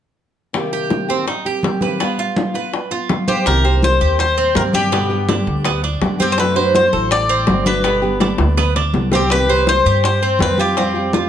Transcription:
0.53 C3 D#3 A#3 C4 G4, high bongo, high conga
0.73 G4, high conga
0.90 high bongo, high conga
1.08 D#3 A#3 C4 G4, high conga
1.26 D#4, muted nylon-string guitar stroke, high bongo, high conga
1.45 A#3 C4 G4, high conga
1.63 high bongo, low bongo, high conga
1.81 D#3 A#3 C4 G4 B4, high conga
1.99 G3 B3 F4, high bongo, high conga
2.18 F4, high bongo, high conga
2.36 high bongo, high conga
2.54 B3 F4 B4, high bongo, high conga
2.73 muted nylon-string guitar stroke, high bongo, high conga
2.91 B3 F4, high bongo, high conga
3.09 high bongo, low bongo, high conga
3.28 B3 F4 G4 C5, high conga
3.46 C2 C3 D#3 A#3 C4 G4 A#4, high bongo
3.64 D#3 A#3 C4 G4 C5, high conga
3.82 D#3 A#3 C4 G4 C5, high bongo, high conga
4.01 D#2 G4, high conga
4.18 C5, muted nylon-string guitar stroke, high bongo, high conga
4.37 C4, high conga
4.55 G2 D#3 A#3 C4 G4 A#4, high bongo, low bongo, high conga
4.73 D#3 A#3 C4 D4 G4, high conga
4.92 B2 D3 G3 B3 G4, high bongo
5.10 D3 G3 B3 G4, high bongo, high conga
5.28 D3 G3 B3 D4 G4, high bongo, high conga
5.47 D2, high bongo, high conga
5.65 B3, muted nylon-string guitar stroke, high bongo, high conga
5.83 D4, high bongo, high conga
6.01 F#2 D3 G3 B3 G4, high bongo, low bongo, high conga
6.18 D3 G3 B3 C4 G4, high conga
6.32 C5
6.38 C3 F#3 A3 D4 F#4 A4 B4, high bongo
6.56 F#3 A3 D4 F#4 C5, high conga
6.75 F#3 A3 D4 F#4 C5, high bongo, high conga
6.93 A1 A4, high conga
7.11 D5, muted nylon-string guitar stroke, high bongo, high conga
7.29 C4, high conga
7.47 G1 F#3 A3 D4 F#4, high bongo, low bongo, high conga
7.65 F#3 A3 D4 F#4 B4, high conga
7.84 B2 D3 G3 B3 G4, high bongo, high conga
8.02 D3 G3 B3 G4, high bongo, high conga
8.20 D3 G3 B3 D4 G4, high bongo, high conga
8.38 D2, high bongo, high conga
8.57 B3, muted nylon-string guitar stroke, low bongo, high conga
8.76 D4, low bongo, high conga
8.93 C2 D3 G3 B3 G4, low bongo, high conga
9.12 D3 G3 B3 C4 G4, low bongo, high conga
9.30 C3 D#3 G3 C4 G4 B4, high bongo, high conga
9.48 D#3 G3 C4 G4 C5, high conga
9.66 D#3 G3 C4 G4 C5, high bongo, high conga
9.85 G2 G4, high conga
10.03 C5, muted nylon-string guitar stroke, high bongo, high conga
10.21 C4, high conga
10.39 F2 D#3 G3 C4 G4 B4, high bongo, low bongo, high conga
10.58 D#3 G3 C4 F4 G4, high conga
10.76 F3 G3 C4 F4, high bongo, high conga
10.94 G3 C4 F4, high bongo, high conga
11.13 F3 G3 C4 F4, high bongo, high conga

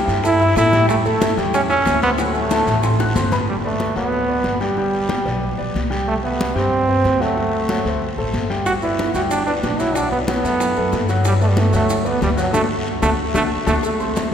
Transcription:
Already playing: G3 G4 G5
0.08 G2, high bongo, high conga, short guiro, maracas
0.24 A3 E4 A4 A5, high bongo, high conga, long guiro, maracas
0.40 E4 E5 E6, high bongo, high conga, maracas
0.56 A2 A3 E4 A4 A5, high bongo, low bongo, high conga, short guiro, maracas
0.72 G3 G4 G5, high bongo, high conga, short guiro, maracas
0.89 A3, high bongo, high conga, long guiro, maracas
1.05 A3 A4 A5, high conga, maracas
1.21 high bongo, high conga, short guiro, maracas
1.37 E2 G3 G4 G5, high conga, short guiro, maracas
1.54 C#4, high bongo, high conga, long guiro, maracas
1.69 C#4 E4 E5 E6, high conga, maracas
1.86 D2, high bongo, low bongo, high conga, short guiro, maracas
2.02 B3 C4 C5 C6, high conga, short guiro, maracas
2.18 F#3 A3 F#4 F#5, high bongo, high conga, long guiro, maracas
2.35 high conga, maracas
2.51 A3 A4 A5, high bongo, high conga, short guiro, maracas
2.67 A1, high bongo, high conga, short guiro, maracas
2.83 C4 C5 C6, high bongo, high conga, long guiro, maracas
2.99 F#4 F#5 F#6, high bongo, high conga, maracas
3.15 G1 C4 C5 C6, low bongo, high conga, short guiro, maracas
3.32 B3 B4 B5, low bongo, high conga, short guiro, maracas
3.48 G3, high conga, long guiro
3.64 A3 B3 B4 D5, high conga
3.80 high conga, short guiro
3.95 D2 F#3 B3 F#4 F#5, short guiro
4.12 high conga, long guiro
4.28 B3 B4 D5, high conga
4.44 G1, high conga, short guiro
4.60 G3 G4 G5, high conga, short guiro
4.77 G3 G4 G5, high conga, long guiro
4.94 high conga
5.09 G3 G4 G5, high conga, short guiro
5.25 B1 B3 B4 D5, high conga, short guiro
5.43 high conga, long guiro
5.58 B1 B3 B4 D5, high conga
5.75 C2, high conga, short guiro
5.90 G3 G4 G5, high conga, short guiro
6.08 A3, high conga, long guiro
6.24 B2 B3 B4 E5, high conga
6.41 high conga, short guiro
6.55 G2 G3 C4 G4 G5, short guiro
6.73 high conga, long guiro
6.88 C4 B4 C5, high conga
7.04 D2, high conga, short guiro
7.20 F#3 A3 F#4 F#5, high conga, short guiro
7.37 F#3 F#4 F#5, high conga, long guiro
7.53 high conga
7.69 F#3 F#4 F#5, high conga, short guiro
7.85 D2 A3 A4 C5, high conga, short guiro
8.02 high conga, long guiro
8.17 A1 A3 A4 C5, high conga
8.33 G1, high conga, short guiro
8.50 G3 G4 G5, high conga, short guiro
8.66 F#4, high bongo, high conga, long guiro, maracas
8.82 B3 E4 B4 D5, high bongo, high conga, maracas
8.98 high bongo, high conga, short guiro, maracas
9.14 D2 G3 F#4 G4 G5, high bongo, short guiro, maracas
9.30 D4, high bongo, high conga, long guiro, maracas
9.46 B3 D4 B4 D5, high bongo, high conga, maracas
9.63 B1 D4, high bongo, low bongo, high conga, short guiro, maracas
9.80 F#3 E4 F#4 F#5, high conga, short guiro, maracas
9.95 F#3 D4 F#4 F#5, high bongo, high conga, long guiro, maracas
10.11 B3, high bongo, high conga, maracas
10.28 F#3 B3 F#4 F#5, high bongo, high conga, short guiro, maracas
10.44 F#2 A3 A4 B4, high bongo, high conga, short guiro, maracas
10.60 high bongo, high conga, long guiro, maracas
10.76 F#2 A3 A4 B4, high bongo, high conga, maracas
10.92 G2, high bongo, low bongo, high conga, short guiro, maracas
11.09 F#3 F#4 F#5, high conga, short guiro, maracas
11.25 G3, high bongo, high conga, long guiro, maracas
11.41 A3 B3 B4 D5, high bongo, high conga, maracas
11.49 G3
11.57 A3, high bongo, high conga, short guiro, maracas
11.72 D2 F#3 A3 F#4 F#5, high bongo, short guiro, maracas
11.89 high bongo, high conga, long guiro, maracas
12.05 B3 B4 D5, high bongo, high conga, maracas
12.22 D2 G3, high bongo, low bongo, high conga, short guiro, maracas
12.37 F#3 F#4 F#5, high conga, short guiro, maracas
12.53 D2 A3 D4 F#4 A4, low bongo, high conga, long guiro, maracas
13.02 D2 A3 D4 F#4 A4, low bongo, high conga, long guiro, maracas
13.34 D2 A3 D4 F#4 A4, low bongo, high conga, long guiro, maracas
13.66 D2 A3 D4 F#4 A4, low bongo, high conga, long guiro, maracas
13.83 A3, cowbell, high conga, long guiro, maracas
14.00 A3 C4 C5 C6, high conga, maracas
14.16 cowbell, high conga, short guiro, maracas

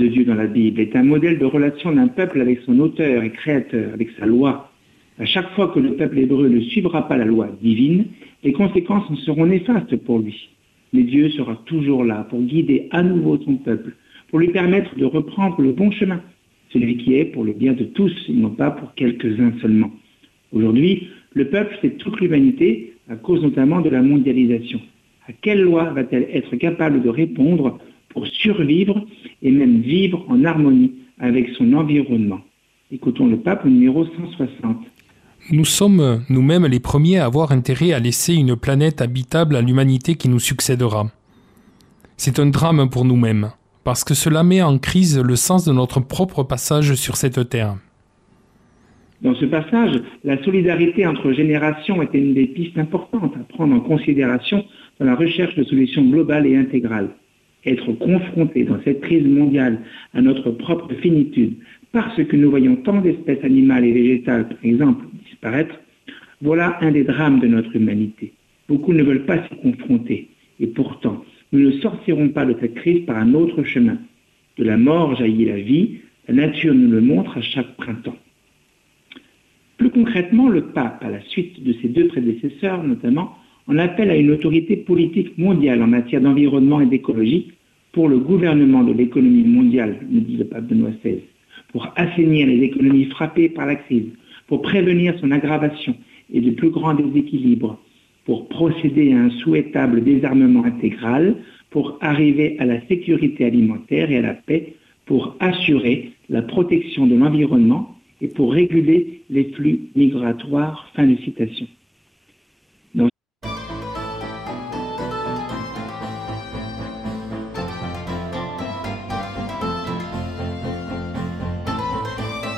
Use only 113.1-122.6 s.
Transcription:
113.43 A1 A2 E3 E4 D5 D6
113.57 C5 C6
113.69 A1 A2 E3 E4
113.82 B4 B5
113.95 A1 A2 E3 C4 E4 A4 A5
114.21 A1 A2 E3 E4 G4 G5
114.46 B1 B2 E3 D4 G#4 G#5
114.72 B1 B2 E3 D4 A4 A5
114.98 B1 B2 E3 D4 E4 B4 B5
115.11 A4 A5
115.25 B1 B2 E3 D4
115.36 G#4 G#5
115.49 A1 A2 E3 C4 C5 C6
115.76 A1 A2 E3 C4 F4 F5
115.88 G4 G5
116.02 A1 A2 E3 A3 C4 E4
116.27 A1 A2 E3 C4
116.53 A1 A2 E3 C4
116.79 A1 A2 E3 C4
117.05 A1 A2 E3 A3 C4 E4
117.30 A1 A2 E3 C4
117.55 F1 F2 F3 C4 A4 A5
117.68 G4 G5
117.82 F1 F2 F3 C4
117.94 F4 F5
118.07 F1 F2 F3 C4 E4 F4 E5
118.33 F1 F2 F3 C4 D4 D5
118.58 G1 G2 A#3 C4 E4 E5
118.84 G1 G2 A#3 C4 F4 F5
119.09 G1 G2 A#3 C4 G4 G5
119.22 F4 F5
119.35 G1 G2 A#3 C4
119.49 E4 E5
119.61 F1 F2 A3 C4 A4 A5
119.86 F1 F2 A3 C4 E4 E5
120.00 F4 F5
120.12 F1 F2 A3 C4 F4
120.38 F1 F2 A3 C4
120.64 F1 F2 A3 C4
120.89 F1 F2 A3 C4
121.15 F1 F2 A3 C4 F4
121.40 F1 F2 A3 C4
121.66 A1 A2 A3 C4 A4 A5
121.79 B4 B5
121.92 A1 A2 A3 C4
122.05 C5 C6
122.18 A1 A2 A3 C4 E4 D5 D6
122.43 A1 A2 A3 C4 E5 E6

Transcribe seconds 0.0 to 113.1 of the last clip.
de Dieu dans la Bible est un modèle de relation d'un peuple avec son auteur et créateur, avec sa loi. À chaque fois que le peuple hébreu ne suivra pas la loi divine, les conséquences en seront néfastes pour lui. Mais Dieu sera toujours là pour guider à nouveau son peuple, pour lui permettre de reprendre le bon chemin, celui qui est pour le bien de tous et non pas pour quelques-uns seulement. Aujourd'hui, le peuple, c'est toute l'humanité, à cause notamment de la mondialisation. À quelle loi va-t-elle être capable de répondre pour survivre et même vivre en harmonie avec son environnement Écoutons le pape numéro 160. Nous sommes nous-mêmes les premiers à avoir intérêt à laisser une planète habitable à l'humanité qui nous succédera. C'est un drame pour nous-mêmes parce que cela met en crise le sens de notre propre passage sur cette terre. Dans ce passage, la solidarité entre générations était une des pistes importantes à prendre en considération dans la recherche de solutions globales et intégrales. Être confronté dans cette crise mondiale à notre propre finitude, parce que nous voyons tant d'espèces animales et végétales, par exemple, disparaître, voilà un des drames de notre humanité. Beaucoup ne veulent pas s'y confronter. Et pourtant, nous ne sortirons pas de cette crise par un autre chemin. De la mort jaillit la vie, la nature nous le montre à chaque printemps. Plus concrètement, le pape, à la suite de ses deux prédécesseurs notamment, en appelle à une autorité politique mondiale en matière d'environnement et d'écologie pour le gouvernement de l'économie mondiale, nous dit le pape Benoît XVI, pour assainir les économies frappées par la crise, pour prévenir son aggravation et de plus grands déséquilibres, pour procéder à un souhaitable désarmement intégral, pour arriver à la sécurité alimentaire et à la paix, pour assurer la protection de l'environnement et pour réguler les flux migratoires. Fin de citation. Dans